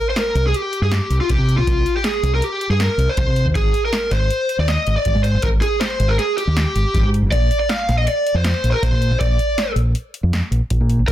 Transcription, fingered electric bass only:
0.35 0.52 C2 medium
0.81 0.99 G2 medium
1.10 1.19 C2 medium
1.29 1.38 C2 medium
1.38 1.59 C3 medium
1.57 1.66 C2 medium
1.67 1.84 C2 medium
2.23 2.40 C2 medium
2.69 2.87 G2 medium
2.97 3.07 C2 medium
3.17 3.26 C2 medium
3.26 3.46 C3 medium
3.45 3.54 D#2 medium
3.55 3.72 G#1 medium
4.11 4.28 G#1 medium
4.58 4.76 D#2 medium
4.87 4.96 G#1 medium
5.06 5.14 G#1 medium
5.15 5.36 G#2 medium
5.34 5.42 G#1 medium
5.43 5.60 G#1 medium
5.99 6.17 G#1 medium
6.47 6.64 D#2 medium
6.75 6.84 G#1 medium
6.94 7.02 G#1 medium
7.03 7.24 G#2 medium
7.22 7.31 G#1 medium
7.32 7.49 A#1 medium
7.89 8.06 A#1 medium
8.34 8.52 F2 medium
8.64 8.72 A#1 medium
8.82 8.91 A#1 medium
8.92 9.12 A#2 medium
9.11 9.19 A#1 medium
9.20 9.37 A#1 medium
9.75 9.93 A#1 medium
10.23 10.40 F2 medium
10.51 10.60 A#1 medium
10.70 10.79 A#1 medium
10.81 11.01 A#2 medium
10.99 11.07 A#1 medium
11.08 11.12 A#1 medium

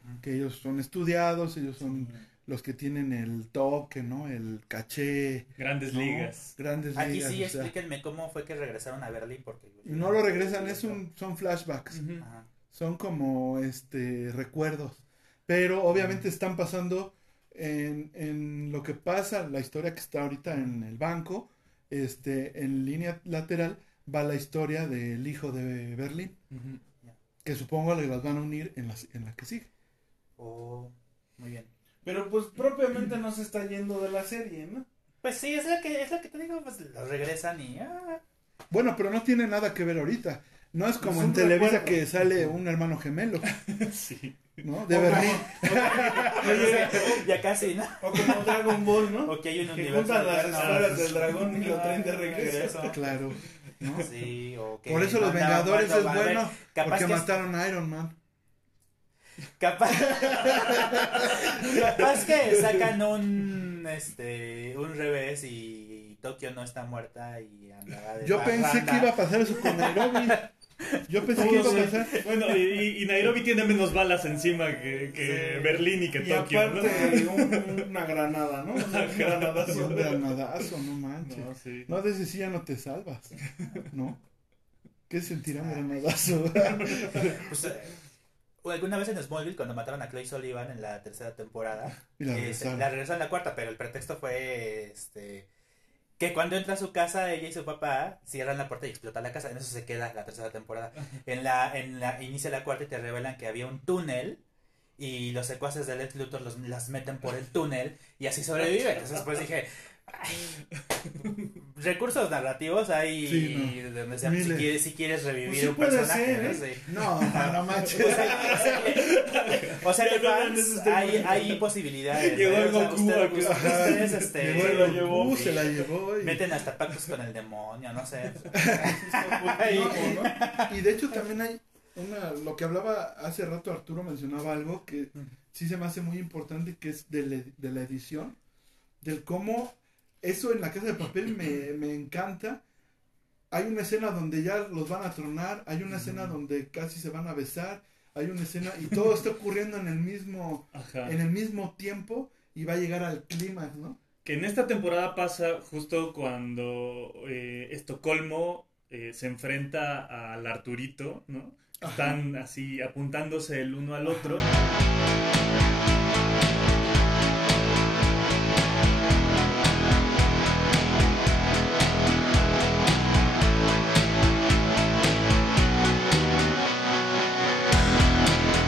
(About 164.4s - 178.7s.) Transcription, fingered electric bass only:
164.40 164.64 G#1 medium
164.80 165.18 A1 medium
165.35 165.72 A1 medium
165.88 166.07 A1 medium
166.15 166.34 A1 medium
166.42 166.79 A1 medium
166.95 167.33 A1 medium
167.50 167.88 A1 medium
168.02 168.22 A1 medium
168.30 168.49 A1 medium
168.57 168.94 A1 medium
169.10 169.48 E1 medium
169.64 170.02 E1 medium
170.19 170.38 E1 medium
170.46 170.65 E1 medium
170.72 171.10 E1 medium
171.27 171.64 E1 medium
171.80 172.18 E1 medium
172.34 172.53 E1 medium
172.63 172.81 E1 medium
172.89 173.26 B1 medium
173.42 173.79 A1 medium
173.97 174.34 A1 medium
174.50 174.69 A1 medium
174.77 174.96 A1 medium
175.04 175.41 A1 medium
175.58 175.96 B1 medium
176.12 176.50 D#2 medium
177.73 177.98 E1 medium
178.00 178.25 E1 medium
178.27 178.52 E1 medium
178.54 178.67 E1 medium

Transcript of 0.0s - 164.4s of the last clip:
Que ellos son estudiados, ellos son Sí. los que tienen el toque, ¿no? El caché. Grandes ¿no? ligas. Grandes Aquí ligas. sí, o sea. explíquenme cómo fue que regresaron a Berlín, porque... No lo regresan, es un, son flashbacks. Son como este recuerdos pero obviamente están pasando en, en lo que pasa la historia que está ahorita en el banco este en línea lateral va la historia del hijo de Berlín que supongo que las van a unir en la, en la que sigue Oh, muy bien. Pero pues propiamente no se está yendo de la serie, ¿no? Pues sí, es lo que, es lo que te digo, pues los regresan y... ah, bueno pero no tiene nada que ver ahorita no es como Es en Televisa recuerdo. que sale un hermano gemelo Sí. no de Berlín ya casi, ¿no? O como Dragon Ball, ¿no? O que hay un que universo juntan las esferas del dragón y lo Ah, traen de regreso. claro ¿no? Sí, o que por eso los Vengadores cuando- es ver, bueno capaz porque que- mataron a Iron Man Capaz, capaz que sacan un este un revés y Tokio no está muerta y andaba de Yo pensé que iba a pasar eso con Nairobi. Yo pensé que iba a pasar. Bueno, y, y Nairobi tiene menos balas encima que, que Sí. Berlín y que Y Tokio. ¿no? un- una granada, ¿no? Un granadazo. Un granadazo, no manches. No, sí. No, de ese sí ya no te salvas. ¿No? ¿Qué sentirá un granadazo? Pues, eh, alguna vez en Smallville cuando mataron a Chloe Sullivan en la tercera temporada Y la eh, regresaron. la regresaron en la cuarta pero el pretexto fue este que cuando entra a su casa ella y su papá cierran la puerta y explota la casa. En eso se queda la tercera temporada. En la en la inicia la cuarta y te revelan que había un túnel y los secuaces de Lex Luthor los, las meten por el túnel y así sobrevive entonces pues dije recursos narrativos hay Sí, no. donde sea, si, quieres, si quieres revivir Pues sí un puede personaje. ¿eh? Sí. No, no manches. O sea fans, hay, hay posibilidades. Llegó ¿eh? el Goku ustedes, Ajá. este, Llegó el la llevó. Goku, se la llevó. y- meten hasta pactos con el demonio, no sé. Y de hecho también hay una, lo que hablaba hace rato Arturo mencionaba algo que sí se me hace muy importante que es de, la- de la edición, del cómo eso en la casa de papel me, me encanta. Hay una escena donde ya los van a tronar, hay una escena donde casi se van a besar, hay una escena y todo está ocurriendo en el mismo, Ajá. en el mismo tiempo y va a llegar al clímax, ¿no? Que en esta temporada pasa justo cuando eh, Estocolmo eh, se enfrenta al Arturito, ¿no? Están así apuntándose el uno al otro.